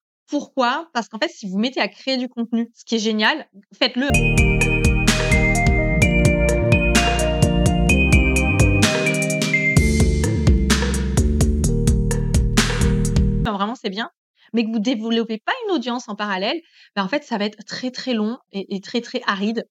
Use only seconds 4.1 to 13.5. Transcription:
4.10 D#3 G3
4.14 D#1 D#3 A#3 D#4 G4 A#4 D#7, closed hi-hat
4.19 A#4
4.38 D#1 D7, kick, closed hi-hat
4.61 D#7, cross-stick, closed hi-hat
4.85 D#1, kick, closed hi-hat
5.08 D#5, snare, clap, closed hi-hat
5.20 cross-stick
5.29 D#1 D#3 G3 A#3 G4 C7, kick, closed hi-hat
5.34 A#4
5.55 D1 F5, closed hi-hat
5.67 D#1, kick
5.78 D#5
5.90 A#1
5.97 D3 F3
6.02 A#1 A#3 D4 F4 A#4 D5 D7, kick, closed hi-hat
6.07 A#4
6.25 A#1, kick, closed hi-hat
6.49 cross-stick, closed hi-hat
6.60 A#2
6.72 A#1 D#7, kick
6.95 F5 F7, snare, clap, closed hi-hat
7.07 cross-stick
7.19 D#5, closed hi-hat
7.40 A#1 D3 F3 A#3 F4 D5, kick, closed hi-hat
7.45 A#4
7.66 A#1 F5, kick, closed hi-hat
7.84 D#3 G3
7.89 C2 C3 C4 D#4 G4 D#7, closed hi-hat
7.94 C5
8.13 C2 D7, kick, closed hi-hat
8.36 D#7, closed hi-hat
8.48 G2
8.60 G2, kick, closed hi-hat
8.83 D#5, snare, clap, closed hi-hat
8.95 cross-stick
9.04 D#3 G3 C4 G4 D7, closed hi-hat
9.09 C5
9.14 closed hi-hat
9.22 closed hi-hat
9.30 closed hi-hat
9.42 snare
9.53 C7
9.72 D3 F3
9.77 D2 A3 F4, kick, closed hi-hat, crash
9.82 A4
10.00 D2, kick, closed hi-hat
10.24 A2, cross-stick, closed hi-hat
10.35 D2
10.47 C2, kick
10.70 snare, clap, closed hi-hat
10.82 cross-stick
10.94 closed hi-hat
11.17 D2, kick, closed hi-hat
11.41 D2, kick, closed hi-hat
11.59 D#3 G3
11.64 D#1 A#3 G4, closed hi-hat
11.69 A#4
11.87 D#1, kick, closed hi-hat
12.11 cross-stick, closed hi-hat
12.34 D#1, kick, closed hi-hat
12.58 snare, clap, closed hi-hat
12.70 cross-stick
12.79 D#1 D#3 G3 A#3 G4, kick, closed hi-hat
12.84 A#4
13.05 D1, closed hi-hat
13.16 D#1, kick
13.40 A#1

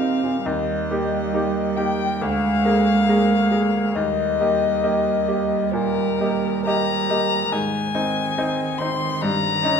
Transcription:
Already playing: A#2 A#3 C4 G4 A#4 F5
0.00 D#4
0.23 A#2
0.45 D#2 G3 D#5
0.91 A#3 D#4 G4
1.34 A#3 D#4 G4
1.77 A#3 D#4 G4 G5
2.20 D2 G#3 F5
2.65 A#3 G#4 A#4
3.09 A#3 G#4 A#4
3.51 A#3 G#4 A#4
3.95 D#2 G3 D#5
4.41 A#3 G4 D#5
4.84 A#3 G4 D#5
5.28 A#3 G4 D#5
5.72 A#2 A#4
6.20 A#3 G4 D#5
6.66 A#3 G4 D#5 A#5
7.09 A#3 G4 D#5
7.52 G#2 D#3 G#5
7.95 C4 D#4 D#5
8.38 C4 D#4 D#5
8.78 C4 D#4 D#5 C6
9.21 G2 A#5
9.63 C#4 D#4 D#5

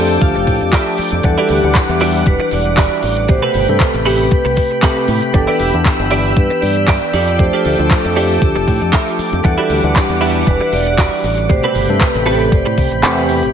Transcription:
Already playing: F2 F3 A3 D4 F4 G4 A4 D5 G5 A5 D6
0.21 D2 G4 F5, kick, closed hi-hat
0.35 F1, muted clean electric guitar stroke
0.47 A2, muted clean electric guitar stroke, kick, open hi-hat
0.61 F2, muted clean electric guitar stroke, closed hi-hat
0.72 F4 G4 A4 D5 E5, kick, clap, closed hi-hat
0.98 D5, muted fingered electric bass stroke, open hi-hat
1.12 F2, closed hi-hat
1.23 E2 E3 G3 D4 A4 F#5, muted clean electric guitar stroke, kick, closed hi-hat
1.38 E4 F#4 G4 D5
1.49 D2 G4, open hi-hat
1.63 D2 E3 G3 D4 F#5, closed hi-hat
1.75 kick, clap, closed hi-hat
1.89 E2, muted clean electric guitar stroke, closed hi-hat
2.00 E3 G3 D4 E4 F#4 G4 D5 F#5, open hi-hat
2.26 E1 B4, kick, closed hi-hat
2.40 muted clean electric guitar stroke
2.51 E1 D5, muted clean electric guitar stroke, open hi-hat
2.66 muted clean electric guitar stroke, closed hi-hat
2.77 E4 F#4 G4 D5, kick, clap, closed hi-hat
3.03 A1, open hi-hat
3.17 closed hi-hat
3.29 B2 C3 A3 G4 C5 G5 B5, muted clean electric guitar stroke, kick, closed hi-hat
3.42 C4 G4 A4 B4
3.54 G1, open hi-hat
3.68 G2 C3 A3 A4 B4, closed hi-hat
3.80 A4, kick, clap, closed hi-hat
3.94 A1, muted clean electric guitar stroke, closed hi-hat
4.05 C3 A3 C4 G4 A4 B4, open hi-hat
4.31 B4, kick, closed hi-hat
4.45 C2, muted clean electric guitar stroke, closed hi-hat
4.57 muted clean electric guitar stroke, kick, open hi-hat
4.71 muted clean electric guitar stroke, closed hi-hat
4.82 C3 A3 C4 G4 A4 B4, kick, clap, closed hi-hat
5.08 A2, open hi-hat
5.22 closed hi-hat
5.34 G1 E3 B3 D4 G4 A4 E6, muted clean electric guitar stroke, kick, closed hi-hat
5.47 E4 G4 B4 D5
5.59 E1 G4, open hi-hat
5.73 E2 E3 B3 D4 G4, closed hi-hat
5.85 kick, clap, closed hi-hat
5.99 G1, muted clean electric guitar stroke, closed hi-hat
6.11 E3 B3 D4 E4 G4 B4 D5, open hi-hat
6.36 G2 B4, kick, closed hi-hat
6.50 muted clean electric guitar stroke
6.61 G2 D5, muted clean electric guitar stroke, open hi-hat
6.76 muted clean electric guitar stroke, closed hi-hat
6.88 E4 G4 B4 D5, kick, clap, closed hi-hat
7.13 F2 F4 G4 A4 D5 D6, open hi-hat
7.28 closed hi-hat
7.38 F3 A3 D4 G4 C5, kick, closed hi-hat
7.53 F4 G4 A4 D5
7.65 D2, open hi-hat
7.78 D2 F3 A3 D4 A4, closed hi-hat
7.90 A4, kick, clap, closed hi-hat
8.04 F2, muted clean electric guitar stroke, closed hi-hat
8.15 F3 A3 D4 F4 G4 A4 D5, open hi-hat
8.42 D2 G4, kick, closed hi-hat
8.56 F1, muted clean electric guitar stroke
8.67 A2, muted clean electric guitar stroke, kick, open hi-hat
8.81 F2, muted clean electric guitar stroke, closed hi-hat
8.92 F4 G4 A4 E5, kick, clap, closed hi-hat
9.19 muted fingered electric bass stroke, open hi-hat
9.33 F2, closed hi-hat
9.44 E2 E3 G3 D4 A4 F#5, muted clean electric guitar stroke, kick, closed hi-hat
9.58 E4 F#4 G4 D5
9.70 D2 G4, open hi-hat
9.83 D2 E3 G3 D4 F#5, closed hi-hat
9.96 kick, clap, closed hi-hat
10.09 E2, muted clean electric guitar stroke, closed hi-hat
10.20 E3 G3 D4 E4 F#4 G4 D5 F#5, open hi-hat
10.47 E1 B4, kick, closed hi-hat
10.61 muted clean electric guitar stroke
10.67 E5
10.72 E1 D5, muted clean electric guitar stroke, open hi-hat
10.86 muted clean electric guitar stroke, closed hi-hat
10.98 E4 F#4 G4 D5, kick, clap, closed hi-hat
11.24 A1, open hi-hat
11.38 closed hi-hat
11.49 B2 C3 A3 G4 C5 G5 B5, muted clean electric guitar stroke, kick, closed hi-hat
11.63 C4 G4 A4 B4, closed hi-hat
11.75 G1, open hi-hat
11.89 G2 C3 A3 A4 B4, closed hi-hat
12.01 B4, kick, clap, closed hi-hat
12.15 A1, muted clean electric guitar stroke, closed hi-hat
12.26 C3 A3 C4 G4 A4 B4 C5, open hi-hat
12.46 D5
12.52 G1 C5, kick, closed hi-hat
12.66 A2, muted clean electric guitar stroke
12.77 C2, muted clean electric guitar stroke, kick, open hi-hat
12.91 A1, muted clean electric guitar stroke, closed hi-hat
13.03 E2 C3 A3 C4 G4 A4 B4, clap, closed hi-hat
13.17 closed hi-hat
13.29 open hi-hat
13.43 A1, closed hi-hat

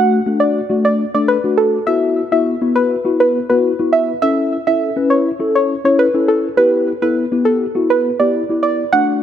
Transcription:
Already playing: A3 D4 F#4
0.26 A3 D4 F#4
0.40 D5
0.69 A3 D4 F#4
0.85 D5
1.14 A3 D4 A4 D5
1.28 B4
1.44 A3 D4 F#4
1.57 A4
1.87 B3 E4 F#4 E5
2.32 B3 E4 F#4 E5
2.61 B3 E4 F#4
2.76 B4
3.05 B3 E4 F#4
3.20 B4
3.49 B3 E4 F#4 B4
3.79 B3 E4 F#4
3.93 E5
4.22 C#4 E4 A4 E5
4.67 C#4 E4 A4 E5
4.96 C#4 E4 B4
5.10 C#5
5.40 C#4 E4 A4
5.55 C#5
5.84 C#4 E4 A4 C#5
5.99 B4
6.14 C#4 E4 A4
6.28 A4
6.57 B3 E4 G4 B4
7.02 B3 E4 A4 B4
7.31 B3 E4 G4
7.45 A4
7.75 B3 E4 F#4
7.90 B4
8.20 B3 E4 G4 D5
8.49 B3 E4 G4
8.63 D5
8.93 A3 D4 F#4 F#5

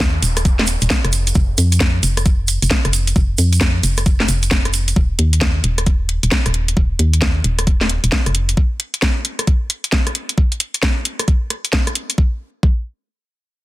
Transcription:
Already playing: D#2, downlifter
0.00 kick, snare, shaker
0.22 D#1, closed hi-hat, shaker
0.37 cross-stick, closed hi-hat, shaker
0.45 kick, closed hi-hat, shaker
0.59 snare
0.67 closed hi-hat, shaker
0.81 D#1, closed hi-hat, shaker
0.90 kick, snare, shaker
1.04 F1, cross-stick, closed hi-hat
1.13 closed hi-hat, shaker
1.27 closed hi-hat, shaker
1.34 F1, kick, shaker
1.58 F2, closed hi-hat, shaker
1.72 closed hi-hat, shaker
1.80 kick, snare
2.03 F1, closed hi-hat, shaker
2.17 cross-stick, closed hi-hat, shaker
2.26 kick, closed hi-hat, shaker
2.48 closed hi-hat, shaker
2.62 F1, closed hi-hat, shaker
2.71 kick, snare
2.85 F1, cross-stick, closed hi-hat
2.93 closed hi-hat, shaker
3.07 closed hi-hat, shaker
3.16 F1, kick, shaker
3.38 F2, closed hi-hat, shaker
3.53 closed hi-hat, shaker
3.61 kick, snare
3.83 F1, closed hi-hat, shaker
3.97 cross-stick, closed hi-hat, shaker
4.06 kick, closed hi-hat, shaker
4.20 snare
4.28 F1, closed hi-hat, shaker
4.43 closed hi-hat, shaker
4.51 kick, snare, shaker
4.65 cross-stick, closed hi-hat
4.74 closed hi-hat, shaker
4.88 closed hi-hat, shaker
4.96 D#1, kick
5.19 D#2, closed hi-hat
5.33 closed hi-hat
5.41 kick, snare
5.64 D#1, closed hi-hat
5.78 cross-stick, closed hi-hat
5.86 kick, closed hi-hat
6.09 closed hi-hat
6.23 D#1, closed hi-hat
6.32 kick, snare
6.46 D#1, cross-stick, closed hi-hat
6.54 closed hi-hat
6.68 closed hi-hat
6.77 D#1, kick
6.99 D#2, closed hi-hat
7.13 closed hi-hat
7.22 kick, snare
7.44 D#1, closed hi-hat
7.59 cross-stick, closed hi-hat
7.67 kick, closed hi-hat
7.81 snare
7.89 closed hi-hat
8.04 D#1, closed hi-hat
8.12 kick, snare
8.26 F1, cross-stick, closed hi-hat
8.35 closed hi-hat
8.49 closed hi-hat
8.57 kick
8.80 closed hi-hat
8.94 closed hi-hat
9.02 kick, snare
9.25 closed hi-hat
9.39 cross-stick, closed hi-hat
9.47 kick, closed hi-hat
9.70 closed hi-hat
9.84 closed hi-hat
9.92 kick, snare
10.07 cross-stick, closed hi-hat
10.15 closed hi-hat
10.29 closed hi-hat
10.38 kick
10.52 closed hi-hat
10.60 closed hi-hat
10.74 closed hi-hat
10.83 kick, snare
11.05 closed hi-hat
11.19 cross-stick, closed hi-hat
11.28 kick, closed hi-hat
11.50 cross-stick, closed hi-hat
11.65 closed hi-hat
11.73 kick, snare
11.87 cross-stick, closed hi-hat
11.95 closed hi-hat
12.10 closed hi-hat
12.18 kick
12.63 kick

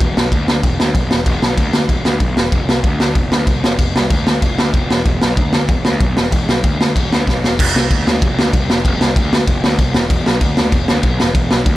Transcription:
0.01 E1, kick, crash
0.17 B1, snare
0.32 D2, kick, crash
0.48 D2, snare
0.63 E1, kick, crash
0.80 D2, snare
0.95 B1, kick, crash
1.11 E1, snare
1.26 E1, kick, crash
1.42 B1, snare
1.58 D2, kick, crash
1.73 D2, snare
1.89 E1, kick, crash
2.05 D2, snare
2.20 B1, kick, crash
2.37 E1, snare
2.52 F1, kick, crash
2.68 C2, snare
2.84 D2, kick, crash
3.00 D2, snare
3.15 F1, kick, crash
3.32 D2, snare
3.47 C2, kick, crash
3.64 F1, snare
3.79 F1, kick, crash
3.95 C2, snare
4.10 D2, kick, crash
4.27 D2, snare
4.42 F1, kick, crash
4.58 D2, snare
4.74 F1, kick, crash
4.91 E1, snare
5.05 E1, kick, crash
5.22 B1, snare
5.37 D2, kick, crash
5.53 D2, snare
5.68 E1, kick, crash
5.85 D2, snare
6.00 B1, kick, crash
6.17 E1, snare
6.32 E1, kick, crash
6.49 B1, snare
6.64 D2, kick, crash
6.80 D2, snare
6.96 E1, kick, crash
7.11 D2, snare
7.27 B1, kick, snare
7.43 E1, snare
7.59 F1, kick, crash
7.75 C2, snare
7.91 D2, kick, crash
8.07 D2, snare
8.22 F1, kick, crash
8.38 D2, snare
8.53 C2, kick, crash
8.69 F1, snare
8.85 F1, kick, crash
9.01 C2, snare
9.16 D2, kick, crash
9.33 D2, snare
9.47 F1, kick, crash
9.64 D2, snare
9.79 C2, kick, crash
9.94 E1, snare
10.10 E1, kick, crash
10.26 B1, snare
10.41 D2, kick, crash
10.57 D2, snare
10.72 E1, kick, crash
10.88 D2, snare
11.03 B1, kick, crash
11.20 E1, snare
11.35 E1, kick, crash
11.51 B1, snare
11.66 D2, kick, crash

